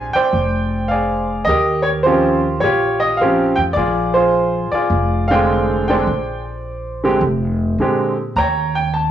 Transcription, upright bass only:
Already playing: A#1
0.15 muted upright bass stroke
0.33 F1
1.47 D#2
2.62 A#1
3.58 F2
3.76 A#1
4.72 muted upright bass stroke
4.90 F1
6.07 A#1
7.21 F1
8.36 D#2

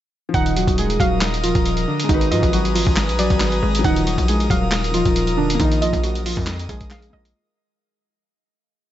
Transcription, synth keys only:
0.34 D#3 D#4
0.57 F#3 F#4
0.79 G#3 G#4
1.00 F#3 F#4
1.43 F3 F4
1.88 D3 D4
2.09 D#3 D#4
2.31 F3 F4
2.53 F#3 F#4
2.75 F3 F4
3.19 F#3 F#4
3.62 G#3 G#4
3.85 D#3 D#4
4.06 F#3 F#4
4.28 G#3 G#4
4.50 F#3 F#4
4.94 F3 F4
5.37 D3 D4
5.60 D#3 D#4
5.82 F3 F4
6.04 F#3 F#4
6.26 F3 F4
6.69 G#3 G#4

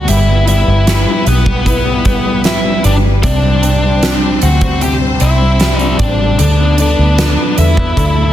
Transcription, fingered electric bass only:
0.08 G1
0.68 G1
1.27 B1
2.85 G1
3.24 C2
4.43 D2
5.21 C2
6.00 A1
6.39 D2
6.99 D2
7.58 E2
7.97 D2

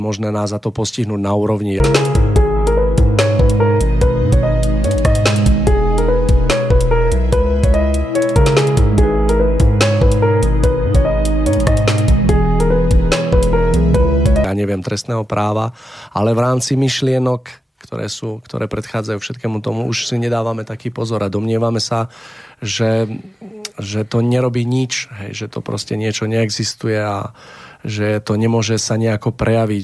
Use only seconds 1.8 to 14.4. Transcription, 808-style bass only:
Already playing: C#3
2.15 G#2
2.36 G#1
2.98 G#2
3.39 G#2
3.81 G#1
4.01 G#1
4.22 G#2
4.32 G#1
4.84 G#2
4.95 G#1
5.05 G#2
5.46 G#1
5.67 E1
6.29 E1
6.70 E1
7.12 B1
7.33 C#2
7.64 C#2
8.36 C#3
8.77 G#2
8.98 G#1
9.60 G#2
10.01 G#2
10.43 G#1
10.64 G#1
10.84 G#2
10.95 G#1
11.46 G#2
11.57 G#1
11.67 G#2
12.08 G#1
12.29 E1
12.91 E1
13.33 E1
13.74 B1
13.95 C#2
14.26 C#2

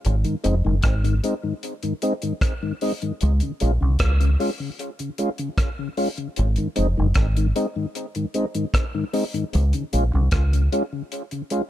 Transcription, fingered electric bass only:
0.06 G#1
0.45 F1
0.66 F#1
0.84 G#1
3.23 C#2
3.62 A#1
3.82 C2
4.01 C#2
6.39 G#1
6.78 F1
6.99 F#1
7.16 G#1
9.55 C#2
9.94 A#1
10.15 C2
10.33 C#2

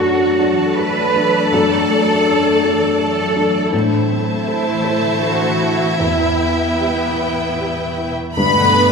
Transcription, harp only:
Already playing: F#2 D4
0.00 A3
0.26 F#3
0.51 E3
0.76 A3
1.01 F#3
1.26 D4
1.51 F#2
1.76 A3
1.99 D4
2.24 A3
2.49 F#3
2.73 E3
2.98 A3
3.24 F#3
3.49 D4
3.73 A2
3.99 A3
4.24 C4
4.49 A3
4.72 E3
4.98 D3
5.23 A3
5.49 E3
5.75 C4
6.01 E2
6.27 G3
6.80 G3
7.07 B2
7.33 A2
7.59 G3
7.85 B2
8.11 B2
8.37 G2
8.56 D3
8.75 G3

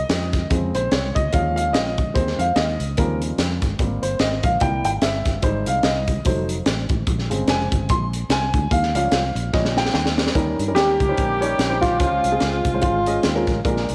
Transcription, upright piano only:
Already playing: D#5
0.50 C#3 G#3 C4
0.75 C5
0.92 C#5
1.15 D#5
1.32 F3 G#3 C#4 F5
1.56 F5
1.73 D#5
2.14 D#3 G#3 C4 C5
2.39 F5
2.56 D#5
2.98 C#3 F3 G3 C4 A#4
3.79 G3 A#3 C4
4.03 C5
4.20 D#5
4.44 F5
4.61 G3 A#3 E4 G5
4.85 G5
5.02 E5
5.42 G3 G#3 D#4 C5
5.67 F5
5.84 D#5
6.25 F#3 A3 D#4 C5
7.30 C#3 G#3 C4
7.49 G#5
7.90 C6
8.32 G#5
8.71 F5
8.94 F3 G3 C#4 F5
9.53 F3 G3 C#4 D#5
9.78 G5
9.94 G5
10.35 D#3 G3 C#4 D#4 A#4
10.68 G3 C#4 D#4 A#4
11.09 G3 C#4 D#4 C5
11.41 G3 C#4 D#4 C#5
11.70 G3 C#4 D#4 C5
12.00 C#3 G#3 C#4 F4 C5
12.32 G#3 C4 F4 G#4
12.74 G#3 C#4 F4 C5
13.07 G#3 C#4 F4 D#5
13.35 G#3 C#4 F4 A#4
13.65 A#2 G#3 D4 F4 A#4

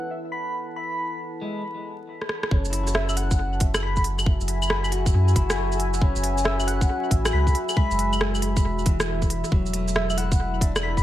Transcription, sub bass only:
2.51 F#1
4.41 F#1
5.14 F#2
5.36 F#1
6.15 F#1
7.11 A1
7.33 C#2
7.91 F#1
8.64 E1
9.52 E1

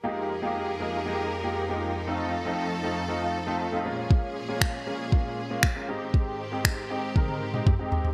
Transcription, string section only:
0.04 F2 F3 D#4 G4 G#4 A#4
2.07 A4
3.85 A#2 C#4 G#4
5.89 G#2 D#3 C4 G4

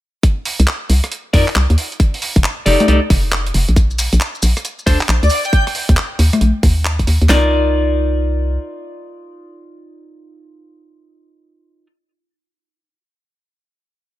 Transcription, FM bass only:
0.60 C2
0.90 C2
1.34 F2
1.56 C2
1.70 D#2
2.36 F1
2.66 F1
2.88 C2
3.10 F1
3.54 F1
3.69 A#1
4.13 A#1
4.43 A#1
4.87 D2
5.09 A#1
5.23 D2
5.89 D#2
6.19 D#2
6.41 A#1
6.63 D#2
7.07 D#2
7.22 D#2
7.29 C2

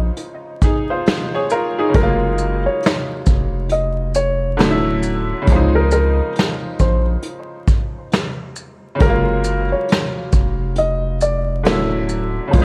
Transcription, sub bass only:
Already playing: A#1
1.95 F#1
3.27 F1
4.60 D1
5.48 C#2
6.80 A#1
9.01 F#1
10.33 F1
11.67 D1
12.54 C#2

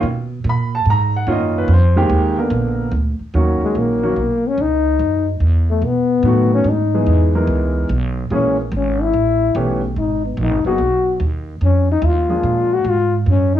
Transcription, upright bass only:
0.03 B2
0.44 A#2
0.86 G#2
1.27 F#2
1.68 F2
2.09 D#2
2.50 A#1
2.92 D2
3.19 muted upright bass stroke
3.34 D#2
3.61 muted upright bass stroke
3.75 A#1
4.16 B1
4.58 C#2
4.99 F#2
5.40 E2
5.82 B2
6.23 A2
6.64 G#2
7.07 E2
7.47 C#2
7.89 B1
8.30 A#1
8.72 G#1
9.14 A1
9.55 B1
9.96 G#1
10.37 A#1
10.51 G#1
10.65 F#1
10.78 B1
11.20 D#2
11.61 F2
12.02 D#2
12.43 A#2
12.84 G#2
13.26 F#2

